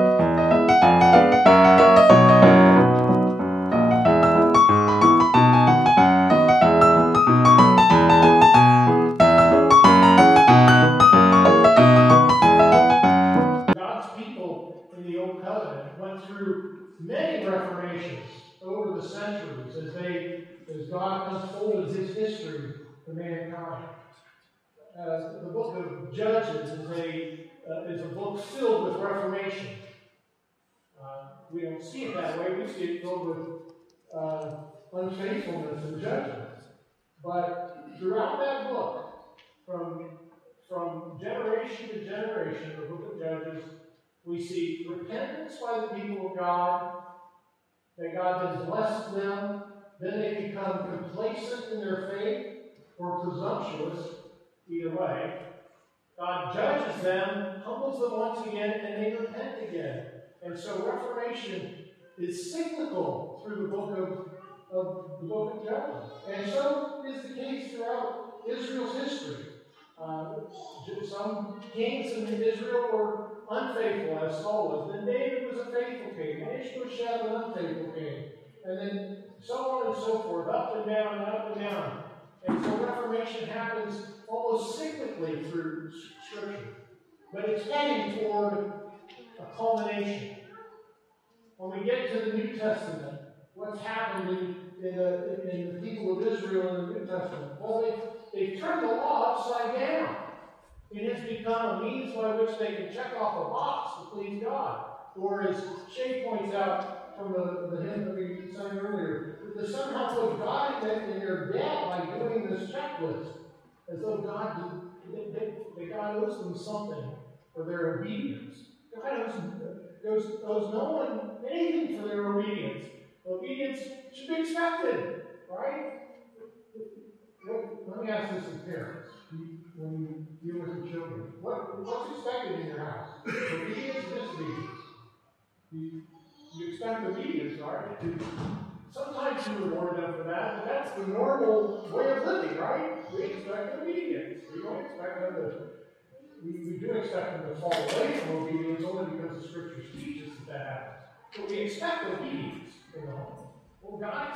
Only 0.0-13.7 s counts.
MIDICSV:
0, 0, Header, 1, 2, 480
1, 0, Start_track
1, 0, Key_signature, 5, "major"
1, 0, Tempo, 321543
1, 267, Time_signature, 4, 2, 24, 8
1, 6041, Key_signature, 4, "major"
1, 13729, Key_signature, 5, "major"
1, 20498, End_track
2, 0, Start_track
2, 0, Title_t, "Grand piano"
2, 0, Program_c, 0, 0
2, 0, Note_on_c, 0, 66, 48
2, 0, Note_on_c, 0, 71, 53
2, 0, Note_on_c, 0, 75, 73
2, 257, Note_off_c, 0, 66, 0
2, 257, Note_off_c, 0, 71, 0
2, 282, Note_off_c, 0, 75, 0
2, 286, Note_on_c, 0, 40, 71
2, 521, Control_c, 0, 64, 127
2, 561, Note_on_c, 0, 75, 66
2, 687, Note_off_c, 0, 40, 0
2, 752, Note_off_c, 0, 75, 0
2, 759, Note_on_c, 0, 76, 77
2, 764, Control_c, 0, 64, 0
2, 768, Note_on_c, 0, 56, 41
2, 768, Note_on_c, 0, 59, 44
2, 778, Note_on_c, 0, 64, 42
2, 1023, Note_on_c, 0, 78, 101
2, 1027, Note_off_c, 0, 56, 0
2, 1027, Note_off_c, 0, 59, 0
2, 1034, Note_off_c, 0, 64, 0
2, 1039, Note_off_c, 0, 76, 0
2, 1218, Note_on_c, 0, 80, 86
2, 1224, Note_off_c, 0, 78, 0
2, 1225, Note_on_c, 0, 41, 75
2, 1233, Note_on_c, 0, 77, 66
2, 1238, Note_on_c, 0, 74, 63
2, 1488, Control_c, 0, 64, 127
2, 1497, Note_off_c, 0, 77, 0
2, 1500, Note_off_c, 0, 74, 0
2, 1508, Note_on_c, 0, 78, 99
2, 1509, Note_off_c, 0, 80, 0
2, 1636, Note_off_c, 0, 41, 0
2, 1686, Note_on_c, 0, 77, 98
2, 1693, Note_on_c, 0, 56, 44
2, 1698, Note_on_c, 0, 71, 73
2, 1699, Note_on_c, 0, 59, 55
2, 1705, Note_on_c, 0, 74, 77
2, 1707, Note_off_c, 0, 78, 0
2, 1711, Note_on_c, 0, 62, 54
2, 1724, Control_c, 0, 64, 0
2, 1962, Note_off_c, 0, 56, 0
2, 1967, Note_off_c, 0, 59, 0
2, 1969, Note_off_c, 0, 71, 0
2, 1971, Note_on_c, 0, 78, 90
2, 1973, Note_off_c, 0, 74, 0
2, 1975, Note_off_c, 0, 62, 0
2, 1984, Note_off_c, 0, 77, 0
2, 2173, Note_on_c, 0, 42, 84
2, 2177, Note_on_c, 0, 76, 102
2, 2179, Note_off_c, 0, 78, 0
2, 2180, Note_on_c, 0, 70, 83
2, 2186, Note_on_c, 0, 73, 73
2, 2445, Control_c, 0, 64, 127
2, 2451, Note_off_c, 0, 70, 0
2, 2454, Note_off_c, 0, 73, 0
2, 2454, Note_on_c, 0, 78, 88
2, 2470, Note_off_c, 0, 76, 0
2, 2590, Note_off_c, 0, 42, 0
2, 2657, Note_on_c, 0, 76, 103
2, 2661, Note_off_c, 0, 78, 0
2, 2671, Note_on_c, 0, 54, 45
2, 2671, Note_on_c, 0, 58, 55
2, 2677, Note_on_c, 0, 70, 71
2, 2681, Note_on_c, 0, 61, 56
2, 2685, Note_on_c, 0, 73, 89
2, 2691, Control_c, 0, 64, 0
2, 2932, Note_on_c, 0, 75, 111
2, 2936, Note_off_c, 0, 54, 0
2, 2936, Note_off_c, 0, 58, 0
2, 2941, Note_off_c, 0, 70, 0
2, 2943, Note_off_c, 0, 61, 0
2, 2945, Note_off_c, 0, 73, 0
2, 2951, Note_off_c, 0, 76, 0
2, 3127, Note_on_c, 0, 47, 87
2, 3129, Note_on_c, 0, 73, 99
2, 3139, Note_on_c, 0, 54, 57
2, 3141, Note_off_c, 0, 75, 0
2, 3150, Note_on_c, 0, 59, 57
2, 3161, Note_on_c, 0, 63, 50
2, 3400, Control_c, 0, 64, 127
2, 3408, Note_off_c, 0, 54, 0
2, 3412, Note_on_c, 0, 75, 88
2, 3416, Note_off_c, 0, 59, 0
2, 3424, Note_off_c, 0, 63, 0
2, 3427, Note_off_c, 0, 73, 0
2, 3548, Note_off_c, 0, 47, 0
2, 3615, Note_on_c, 0, 42, 91
2, 3620, Note_on_c, 0, 54, 51
2, 3621, Note_on_c, 0, 73, 88
2, 3622, Note_off_c, 0, 75, 0
2, 3636, Note_on_c, 0, 58, 46
2, 3636, Note_on_c, 0, 66, 65
2, 3638, Note_on_c, 0, 64, 48
2, 3641, Note_on_c, 0, 70, 76
2, 3658, Control_c, 0, 64, 0
2, 3889, Note_off_c, 0, 54, 0
2, 3898, Control_c, 0, 64, 127
2, 3901, Note_off_c, 0, 58, 0
2, 3902, Note_off_c, 0, 64, 0
2, 4000, Note_off_c, 0, 73, 0
2, 4005, Note_off_c, 0, 66, 0
2, 4007, Note_off_c, 0, 70, 0
2, 4022, Note_on_c, 0, 73, 55
2, 4033, Note_off_c, 0, 42, 0
2, 4112, Note_off_c, 0, 73, 0
2, 4116, Note_on_c, 0, 71, 67
2, 4124, Note_on_c, 0, 47, 63
2, 4129, Control_c, 0, 64, 0
2, 4138, Note_on_c, 0, 66, 54
2, 4142, Note_on_c, 0, 63, 55
2, 4375, Control_c, 0, 64, 127
2, 4530, Note_off_c, 0, 47, 0
2, 4598, Note_off_c, 0, 63, 0
2, 4608, Note_on_c, 0, 54, 36
2, 4613, Control_c, 0, 64, 0
2, 4617, Note_on_c, 0, 59, 44
2, 4620, Note_on_c, 0, 63, 37
2, 4870, Note_off_c, 0, 54, 0
2, 4877, Note_off_c, 0, 59, 0
2, 4879, Note_off_c, 0, 63, 0
2, 5067, Note_on_c, 0, 42, 50
2, 5481, Note_off_c, 0, 42, 0
2, 5547, Note_on_c, 0, 75, 67
2, 5555, Note_on_c, 0, 46, 58
2, 5556, Note_on_c, 0, 34, 61
2, 5797, Note_off_c, 0, 66, 0
2, 5834, Note_on_c, 0, 78, 66
2, 5840, Note_off_c, 0, 75, 0
2, 5846, Note_off_c, 0, 71, 0
2, 5942, Note_off_c, 0, 46, 0
2, 5943, Note_off_c, 0, 34, 0
2, 6036, Note_off_c, 0, 78, 0
2, 6047, Note_on_c, 0, 76, 79
2, 6049, Note_on_c, 0, 40, 74
2, 6086, Note_on_c, 0, 56, 47
2, 6296, Control_c, 0, 64, 127
2, 6313, Note_on_c, 0, 88, 84
2, 6330, Note_off_c, 0, 76, 0
2, 6338, Note_off_c, 0, 56, 0
2, 6455, Note_off_c, 0, 40, 0
2, 6490, Note_on_c, 0, 56, 53
2, 6498, Note_on_c, 0, 59, 43
2, 6512, Note_on_c, 0, 64, 48
2, 6540, Control_c, 0, 64, 0
2, 6764, Note_off_c, 0, 56, 0
2, 6769, Note_off_c, 0, 59, 0
2, 6780, Note_off_c, 0, 64, 0
2, 6783, Note_on_c, 0, 85, 97
2, 6802, Note_off_c, 0, 88, 0
2, 6997, Note_on_c, 0, 44, 74
2, 7255, Control_c, 0, 64, 127
2, 7277, Note_off_c, 0, 85, 0
2, 7284, Note_on_c, 0, 83, 78
2, 7409, Note_off_c, 0, 44, 0
2, 7483, Note_off_c, 0, 83, 0
2, 7485, Note_on_c, 0, 85, 92
2, 7486, Note_on_c, 0, 52, 43
2, 7493, Note_on_c, 0, 64, 56
2, 7496, Note_on_c, 0, 59, 48
2, 7505, Control_c, 0, 64, 0
2, 7750, Note_off_c, 0, 52, 0
2, 7756, Note_off_c, 0, 64, 0
2, 7758, Note_off_c, 0, 59, 0
2, 7764, Note_on_c, 0, 83, 84
2, 7771, Note_off_c, 0, 85, 0
2, 7963, Note_off_c, 0, 83, 0
2, 7970, Note_on_c, 0, 81, 91
2, 7976, Note_on_c, 0, 47, 81
2, 8009, Note_on_c, 0, 63, 51
2, 8224, Control_c, 0, 64, 127
2, 8254, Note_off_c, 0, 81, 0
2, 8258, Note_on_c, 0, 80, 72
2, 8262, Note_off_c, 0, 63, 0
2, 8381, Note_off_c, 0, 47, 0
2, 8451, Note_off_c, 0, 80, 0
2, 8463, Control_c, 0, 64, 0
2, 8468, Note_on_c, 0, 78, 86
2, 8470, Note_on_c, 0, 51, 50
2, 8484, Note_on_c, 0, 59, 48
2, 8485, Note_on_c, 0, 66, 47
2, 8729, Note_off_c, 0, 51, 0
2, 8739, Note_off_c, 0, 59, 0
2, 8739, Note_off_c, 0, 66, 0
2, 8743, Note_off_c, 0, 78, 0
2, 8745, Note_on_c, 0, 80, 90
2, 8914, Note_on_c, 0, 42, 80
2, 8919, Note_on_c, 0, 78, 87
2, 8935, Note_off_c, 0, 80, 0
2, 9329, Note_off_c, 0, 42, 0
2, 9405, Note_off_c, 0, 78, 0
2, 9405, Note_on_c, 0, 75, 93
2, 9419, Note_on_c, 0, 59, 55
2, 9421, Note_on_c, 0, 51, 52
2, 9438, Note_on_c, 0, 66, 47
2, 9680, Note_on_c, 0, 78, 87
2, 9681, Note_off_c, 0, 59, 0
2, 9682, Note_off_c, 0, 51, 0
2, 9692, Note_off_c, 0, 75, 0
2, 9695, Note_off_c, 0, 66, 0
2, 9873, Note_on_c, 0, 76, 88
2, 9881, Note_on_c, 0, 40, 77
2, 9883, Note_off_c, 0, 78, 0
2, 9915, Note_on_c, 0, 56, 59
2, 10145, Control_c, 0, 64, 127
2, 10167, Note_off_c, 0, 76, 0
2, 10172, Note_on_c, 0, 88, 94
2, 10173, Note_off_c, 0, 56, 0
2, 10293, Note_off_c, 0, 40, 0
2, 10387, Control_c, 0, 64, 0
2, 10398, Note_on_c, 0, 52, 42
2, 10402, Note_on_c, 0, 59, 52
2, 10414, Note_on_c, 0, 68, 52
2, 10654, Note_off_c, 0, 88, 0
2, 10655, Note_off_c, 0, 52, 0
2, 10658, Note_off_c, 0, 59, 0
2, 10666, Note_off_c, 0, 68, 0
2, 10669, Note_on_c, 0, 87, 103
2, 10850, Note_on_c, 0, 47, 78
2, 10879, Note_on_c, 0, 63, 60
2, 11105, Control_c, 0, 64, 127
2, 11122, Note_on_c, 0, 85, 104
2, 11136, Note_off_c, 0, 63, 0
2, 11142, Note_off_c, 0, 87, 0
2, 11258, Note_off_c, 0, 47, 0
2, 11317, Note_on_c, 0, 54, 55
2, 11322, Note_on_c, 0, 83, 109
2, 11323, Note_on_c, 0, 59, 64
2, 11324, Note_off_c, 0, 85, 0
2, 11326, Note_on_c, 0, 69, 53
2, 11348, Control_c, 0, 64, 0
2, 11585, Note_off_c, 0, 54, 0
2, 11589, Note_off_c, 0, 59, 0
2, 11591, Note_off_c, 0, 69, 0
2, 11609, Note_on_c, 0, 81, 108
2, 11611, Note_off_c, 0, 83, 0
2, 11790, Note_on_c, 0, 83, 91
2, 11802, Note_on_c, 0, 40, 97
2, 11807, Note_off_c, 0, 81, 0
2, 11827, Note_on_c, 0, 56, 54
2, 12065, Control_c, 0, 64, 127
2, 12084, Note_on_c, 0, 81, 99
2, 12085, Note_off_c, 0, 83, 0
2, 12087, Note_off_c, 0, 56, 0
2, 12213, Note_off_c, 0, 40, 0
2, 12277, Note_on_c, 0, 80, 104
2, 12285, Note_off_c, 0, 81, 0
2, 12285, Note_on_c, 0, 59, 55
2, 12293, Note_on_c, 0, 52, 51
2, 12304, Note_on_c, 0, 68, 56
2, 12307, Control_c, 0, 64, 0
2, 12550, Note_off_c, 0, 59, 0
2, 12556, Note_off_c, 0, 52, 0
2, 12561, Note_on_c, 0, 81, 118
2, 12564, Note_off_c, 0, 68, 0
2, 12568, Note_off_c, 0, 80, 0
2, 12748, Note_on_c, 0, 47, 86
2, 12752, Note_on_c, 0, 80, 109
2, 12763, Note_off_c, 0, 81, 0
2, 13165, Note_off_c, 0, 47, 0
2, 13234, Note_on_c, 0, 52, 55
2, 13240, Note_off_c, 0, 80, 0
2, 13242, Note_on_c, 0, 59, 61
2, 13252, Note_on_c, 0, 68, 61
2, 13502, Note_off_c, 0, 52, 0
2, 13508, Note_off_c, 0, 59, 0
2, 13515, Note_off_c, 0, 68, 0
2, 13730, Note_on_c, 0, 40, 84
2, 13731, Note_on_c, 0, 76, 108
2, 13984, Control_c, 0, 64, 127
2, 14004, Note_on_c, 0, 88, 98
2, 14014, Note_off_c, 0, 76, 0
2, 14137, Note_off_c, 0, 40, 0
2, 14190, Note_on_c, 0, 52, 59
2, 14204, Note_on_c, 0, 68, 65
2, 14207, Note_on_c, 0, 61, 53
2, 14223, Control_c, 0, 64, 0
2, 14459, Note_off_c, 0, 52, 0
2, 14468, Note_off_c, 0, 68, 0
2, 14470, Note_off_c, 0, 61, 0
2, 14487, Note_off_c, 0, 88, 0
2, 14487, Note_on_c, 0, 85, 115
2, 14684, Note_off_c, 0, 85, 0
2, 14692, Note_on_c, 0, 42, 94
2, 14692, Note_on_c, 0, 83, 127
2, 14728, Note_on_c, 0, 58, 69
2, 14933, Control_c, 0, 64, 127
2, 14967, Note_on_c, 0, 82, 102
2, 14973, Note_off_c, 0, 83, 0
2, 14980, Note_off_c, 0, 58, 0
2, 15097, Note_off_c, 0, 42, 0
2, 15163, Note_off_c, 0, 82, 0
2, 15186, Control_c, 0, 64, 0
2, 15190, Note_on_c, 0, 78, 117
2, 15200, Note_on_c, 0, 52, 62
2, 15208, Note_on_c, 0, 61, 65
2, 15212, Note_on_c, 0, 68, 62
2, 15454, Note_off_c, 0, 52, 0
2, 15459, Note_off_c, 0, 61, 0
2, 15462, Note_off_c, 0, 78, 0
2, 15463, Note_off_c, 0, 68, 0
2, 15466, Note_on_c, 0, 80, 112
2, 15635, Note_on_c, 0, 78, 99
2, 15643, Note_on_c, 0, 47, 107
2, 15652, Note_off_c, 0, 80, 0
2, 15672, Note_on_c, 0, 63, 72
2, 15906, Control_c, 0, 64, 127
2, 15924, Note_off_c, 0, 78, 0
2, 15927, Note_off_c, 0, 63, 0
2, 15942, Note_on_c, 0, 90, 112
2, 16050, Note_off_c, 0, 47, 0
2, 16135, Control_c, 0, 64, 0
2, 16155, Note_on_c, 0, 51, 54
2, 16157, Note_on_c, 0, 59, 53
2, 16160, Note_on_c, 0, 71, 57
2, 16410, Note_off_c, 0, 51, 0
2, 16410, Note_off_c, 0, 59, 0
2, 16413, Note_off_c, 0, 71, 0
2, 16414, Note_off_c, 0, 90, 0
2, 16422, Note_on_c, 0, 87, 127
2, 16613, Note_on_c, 0, 42, 89
2, 16648, Note_on_c, 0, 58, 69
2, 16864, Control_c, 0, 64, 127
2, 16893, Note_off_c, 0, 87, 0
2, 16899, Note_off_c, 0, 58, 0
2, 16904, Note_on_c, 0, 85, 89
2, 17015, Note_off_c, 0, 42, 0
2, 17089, Note_off_c, 0, 85, 0
2, 17092, Control_c, 0, 64, 0
2, 17097, Note_on_c, 0, 73, 97
2, 17101, Note_on_c, 0, 58, 59
2, 17102, Note_on_c, 0, 52, 61
2, 17114, Note_on_c, 0, 68, 59
2, 17358, Note_off_c, 0, 58, 0
2, 17359, Note_off_c, 0, 52, 0
2, 17367, Note_off_c, 0, 68, 0
2, 17372, Note_off_c, 0, 73, 0
2, 17380, Note_on_c, 0, 76, 105
2, 17559, Note_on_c, 0, 75, 105
2, 17566, Note_off_c, 0, 76, 0
2, 17573, Note_on_c, 0, 47, 96
2, 17599, Note_on_c, 0, 63, 64
2, 17801, Control_c, 0, 64, 127
2, 17843, Note_off_c, 0, 75, 0
2, 17851, Note_off_c, 0, 63, 0
2, 17856, Note_on_c, 0, 87, 89
2, 17973, Note_off_c, 0, 47, 0
2, 18043, Note_off_c, 0, 87, 0
2, 18057, Note_on_c, 0, 85, 92
2, 18059, Control_c, 0, 64, 0
2, 18067, Note_on_c, 0, 51, 54
2, 18069, Note_on_c, 0, 59, 56
2, 18082, Note_on_c, 0, 71, 63
2, 18322, Note_off_c, 0, 51, 0
2, 18323, Note_off_c, 0, 59, 0
2, 18331, Note_off_c, 0, 85, 0
2, 18332, Note_off_c, 0, 71, 0
2, 18350, Note_on_c, 0, 83, 108
2, 18529, Note_off_c, 0, 83, 0
2, 18542, Note_on_c, 0, 80, 103
2, 18543, Note_on_c, 0, 40, 75
2, 18570, Note_on_c, 0, 56, 62
2, 18764, Control_c, 0, 64, 127
2, 18799, Note_on_c, 0, 76, 91
2, 18812, Note_off_c, 0, 80, 0
2, 18818, Note_off_c, 0, 56, 0
2, 18937, Note_off_c, 0, 40, 0
2, 18990, Note_on_c, 0, 78, 96
2, 18993, Note_off_c, 0, 76, 0
2, 19000, Note_on_c, 0, 52, 44
2, 19003, Note_on_c, 0, 59, 47
2, 19011, Control_c, 0, 64, 0
2, 19014, Note_on_c, 0, 71, 51
2, 19256, Note_on_c, 0, 80, 88
2, 19261, Note_off_c, 0, 52, 0
2, 19263, Note_off_c, 0, 59, 0
2, 19271, Note_off_c, 0, 71, 0
2, 19275, Note_off_c, 0, 78, 0
2, 19454, Note_on_c, 0, 42, 76
2, 19458, Note_on_c, 0, 78, 84
2, 19460, Note_off_c, 0, 80, 0
2, 19731, Control_c, 0, 64, 127
2, 19868, Note_off_c, 0, 42, 0
2, 19930, Note_on_c, 0, 51, 43
2, 19944, Note_on_c, 0, 71, 49
2, 19947, Note_on_c, 0, 59, 43
2, 19962, Control_c, 0, 64, 0
2, 20198, Note_off_c, 0, 51, 0
2, 20209, Note_off_c, 0, 71, 0
2, 20210, Note_off_c, 0, 59, 0
2, 20423, Note_on_c, 0, 42, 88
2, 20498, Note_off_c, 0, 42, 0
2, 20498, Note_off_c, 0, 78, 0
2, 20498, End_track
0, 0, End_of_file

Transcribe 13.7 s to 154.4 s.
God's people in the Old Covenant went through many reformations over the centuries as they, as God unfolded His history to mankind. Uh, the book of Judges is a uh, is a book filled with reformation. Uh, we don't see it that way. We see it filled with uh, unfaithfulness and judgment. But throughout that book, from from generation to generation, the book of Judges, we see repentance by the people of God, that God has blessed them, then they become complacent in their faith or presumptuous, either way. God judges them, humbles them once again, and they repent again. And so Reformation is cyclical through the book of, of the book of Judges. And so is the case throughout Israel's history. Uh, some kings in Israel were unfaithful, as Saul was. Then David was a faithful king. And Ishbosheth an unfaithful king. And then so on and so forth, up and down and up and down. And so Reformation happens almost cyclically through Scripture. But it's heading toward a culmination. When we get to the New Testament, what's happened in, in, the, in the people of Israel in the New Testament? Well, they, they've turned the law upside down. It has become a means by which they can check off a box to please God. Or as Shea points out, from the, the hymn that we sang earlier, that somehow put God in, their debt by doing this checklist, as though God, that God owes them something for their obedience. God owes, owes, owes no one anything for their obedience. Obedience should be expected, right? Let me ask this as parents when you deal with your children. What, what's expected in your house? Obedience disobedience? You, you expect obedience, right? Sometimes you reward them for that, but that's the normal way of living, right? We expect obedience. We don't expect them to. We, we do expect them to fall away from obedience only because the scriptures teach us that that happens. But we expect obedience in the home. Well, God